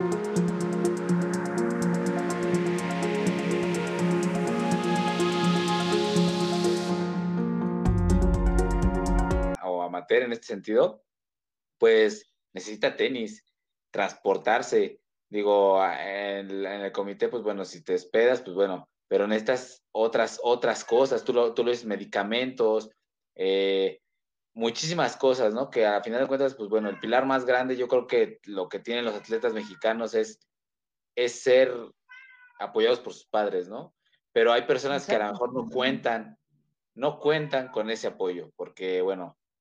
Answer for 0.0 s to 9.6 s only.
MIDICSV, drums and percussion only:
0, 0, Header, 1, 2, 480
1, 0, Start_track
1, 0, Tempo, 483871
1, 119, Time_signature, 4, 2, 24, 8
1, 9475, End_track
2, 0, Start_track
2, 0, Title_t, "Drums"
2, 119, Note_on_c, 9, 42, 40
2, 218, Note_off_c, 9, 42, 0
2, 242, Note_on_c, 9, 42, 20
2, 341, Note_off_c, 9, 42, 0
2, 360, Note_on_c, 9, 42, 67
2, 459, Note_off_c, 9, 42, 0
2, 478, Note_on_c, 9, 42, 27
2, 478, Note_on_c, 9, 45, 54
2, 577, Note_off_c, 9, 42, 0
2, 577, Note_off_c, 9, 45, 0
2, 601, Note_on_c, 9, 42, 42
2, 700, Note_off_c, 9, 42, 0
2, 721, Note_on_c, 9, 42, 20
2, 820, Note_off_c, 9, 42, 0
2, 843, Note_on_c, 9, 42, 72
2, 942, Note_off_c, 9, 42, 0
2, 962, Note_on_c, 9, 42, 31
2, 1061, Note_off_c, 9, 42, 0
2, 1082, Note_on_c, 9, 42, 39
2, 1181, Note_off_c, 9, 42, 0
2, 1206, Note_on_c, 9, 42, 20
2, 1305, Note_off_c, 9, 42, 0
2, 1325, Note_on_c, 9, 42, 69
2, 1424, Note_off_c, 9, 42, 0
2, 1443, Note_on_c, 9, 42, 29
2, 1543, Note_off_c, 9, 42, 0
2, 1566, Note_on_c, 9, 42, 39
2, 1666, Note_off_c, 9, 42, 0
2, 1691, Note_on_c, 9, 42, 20
2, 1790, Note_off_c, 9, 42, 0
2, 1807, Note_on_c, 9, 42, 68
2, 1907, Note_off_c, 9, 42, 0
2, 1928, Note_on_c, 9, 42, 29
2, 2027, Note_off_c, 9, 42, 0
2, 2046, Note_on_c, 9, 42, 41
2, 2146, Note_off_c, 9, 42, 0
2, 2169, Note_on_c, 9, 42, 20
2, 2268, Note_off_c, 9, 42, 0
2, 2284, Note_on_c, 9, 42, 69
2, 2383, Note_off_c, 9, 42, 0
2, 2408, Note_on_c, 9, 42, 28
2, 2408, Note_on_c, 9, 45, 52
2, 2507, Note_off_c, 9, 42, 0
2, 2507, Note_off_c, 9, 45, 0
2, 2524, Note_on_c, 9, 42, 42
2, 2623, Note_off_c, 9, 42, 0
2, 2643, Note_on_c, 9, 42, 20
2, 2742, Note_off_c, 9, 42, 0
2, 2762, Note_on_c, 9, 42, 66
2, 2861, Note_off_c, 9, 42, 0
2, 2884, Note_on_c, 9, 42, 31
2, 2983, Note_off_c, 9, 42, 0
2, 3002, Note_on_c, 9, 42, 39
2, 3101, Note_off_c, 9, 42, 0
2, 3122, Note_on_c, 9, 42, 20
2, 3221, Note_off_c, 9, 42, 0
2, 3241, Note_on_c, 9, 42, 69
2, 3241, Note_on_c, 9, 45, 58
2, 3340, Note_off_c, 9, 42, 0
2, 3340, Note_off_c, 9, 45, 0
2, 3359, Note_on_c, 9, 42, 29
2, 3459, Note_off_c, 9, 42, 0
2, 3482, Note_on_c, 9, 42, 37
2, 3582, Note_off_c, 9, 42, 0
2, 3599, Note_on_c, 9, 42, 20
2, 3599, Note_on_c, 9, 45, 64
2, 3698, Note_off_c, 9, 42, 0
2, 3698, Note_off_c, 9, 45, 0
2, 3715, Note_on_c, 9, 42, 66
2, 3814, Note_off_c, 9, 42, 0
2, 3839, Note_on_c, 9, 42, 31
2, 3938, Note_off_c, 9, 42, 0
2, 3957, Note_on_c, 9, 42, 40
2, 4056, Note_off_c, 9, 42, 0
2, 4077, Note_on_c, 9, 42, 20
2, 4176, Note_off_c, 9, 42, 0
2, 4194, Note_on_c, 9, 42, 68
2, 4294, Note_off_c, 9, 42, 0
2, 4315, Note_on_c, 9, 42, 28
2, 4315, Note_on_c, 9, 45, 57
2, 4414, Note_off_c, 9, 42, 0
2, 4414, Note_off_c, 9, 45, 0
2, 4437, Note_on_c, 9, 42, 40
2, 4536, Note_off_c, 9, 42, 0
2, 4558, Note_on_c, 9, 42, 18
2, 4658, Note_off_c, 9, 42, 0
2, 4676, Note_on_c, 9, 42, 70
2, 4775, Note_off_c, 9, 42, 0
2, 4796, Note_on_c, 9, 42, 30
2, 4896, Note_off_c, 9, 42, 0
2, 4918, Note_on_c, 9, 42, 39
2, 5017, Note_off_c, 9, 42, 0
2, 5038, Note_on_c, 9, 42, 20
2, 5137, Note_off_c, 9, 42, 0
2, 5157, Note_on_c, 9, 42, 69
2, 5257, Note_off_c, 9, 42, 0
2, 5278, Note_on_c, 9, 42, 30
2, 5377, Note_off_c, 9, 42, 0
2, 5399, Note_on_c, 9, 42, 39
2, 5498, Note_off_c, 9, 42, 0
2, 5517, Note_on_c, 9, 42, 20
2, 5616, Note_off_c, 9, 42, 0
2, 5633, Note_on_c, 9, 42, 72
2, 5732, Note_off_c, 9, 42, 0
2, 5755, Note_on_c, 9, 42, 29
2, 5854, Note_off_c, 9, 42, 0
2, 5876, Note_on_c, 9, 42, 42
2, 5975, Note_off_c, 9, 42, 0
2, 5995, Note_on_c, 9, 42, 19
2, 6094, Note_off_c, 9, 42, 0
2, 6114, Note_on_c, 9, 42, 69
2, 6213, Note_off_c, 9, 42, 0
2, 6235, Note_on_c, 9, 42, 29
2, 6235, Note_on_c, 9, 45, 59
2, 6334, Note_off_c, 9, 42, 0
2, 6334, Note_off_c, 9, 45, 0
2, 6353, Note_on_c, 9, 42, 41
2, 6452, Note_off_c, 9, 42, 0
2, 6478, Note_on_c, 9, 42, 19
2, 6577, Note_off_c, 9, 42, 0
2, 6590, Note_on_c, 9, 42, 76
2, 6690, Note_off_c, 9, 42, 0
2, 6713, Note_on_c, 9, 42, 32
2, 6813, Note_off_c, 9, 42, 0
2, 7793, Note_on_c, 9, 36, 112
2, 7796, Note_on_c, 9, 42, 40
2, 7892, Note_off_c, 9, 36, 0
2, 7895, Note_off_c, 9, 42, 0
2, 7916, Note_on_c, 9, 42, 20
2, 8015, Note_off_c, 9, 42, 0
2, 8032, Note_on_c, 9, 42, 75
2, 8132, Note_off_c, 9, 42, 0
2, 8156, Note_on_c, 9, 42, 28
2, 8156, Note_on_c, 9, 45, 62
2, 8255, Note_off_c, 9, 42, 0
2, 8255, Note_off_c, 9, 45, 0
2, 8275, Note_on_c, 9, 36, 103
2, 8275, Note_on_c, 9, 42, 44
2, 8374, Note_off_c, 9, 36, 0
2, 8374, Note_off_c, 9, 42, 0
2, 8396, Note_on_c, 9, 42, 22
2, 8495, Note_off_c, 9, 42, 0
2, 8517, Note_on_c, 9, 42, 75
2, 8616, Note_off_c, 9, 42, 0
2, 8637, Note_on_c, 9, 42, 31
2, 8736, Note_off_c, 9, 42, 0
2, 8753, Note_on_c, 9, 42, 43
2, 8756, Note_on_c, 9, 36, 111
2, 8852, Note_off_c, 9, 42, 0
2, 8855, Note_off_c, 9, 36, 0
2, 8874, Note_on_c, 9, 42, 20
2, 8973, Note_off_c, 9, 42, 0
2, 8989, Note_on_c, 9, 42, 76
2, 9088, Note_off_c, 9, 42, 0
2, 9113, Note_on_c, 9, 42, 31
2, 9212, Note_off_c, 9, 42, 0
2, 9235, Note_on_c, 9, 42, 38
2, 9238, Note_on_c, 9, 36, 115
2, 9334, Note_off_c, 9, 42, 0
2, 9337, Note_off_c, 9, 36, 0
2, 9354, Note_on_c, 9, 42, 22
2, 9453, Note_off_c, 9, 42, 0
2, 9475, End_track
0, 0, End_of_file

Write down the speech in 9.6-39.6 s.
amateur en este sentido, pues necesita tenis, transportarse. Digo, en, el comité, pues bueno, si te despedas, pues bueno, pero necesitas otras, otras cosas, tú lo, tú lo dices, medicamentos, eh, muchísimas cosas, ¿no? Que a final de cuentas, pues bueno, el pilar más grande, yo creo que lo que tienen los atletas mexicanos es, es ser apoyados por sus padres, ¿no? Pero hay personas que a lo mejor no cuentan, no cuentan con ese apoyo, porque bueno,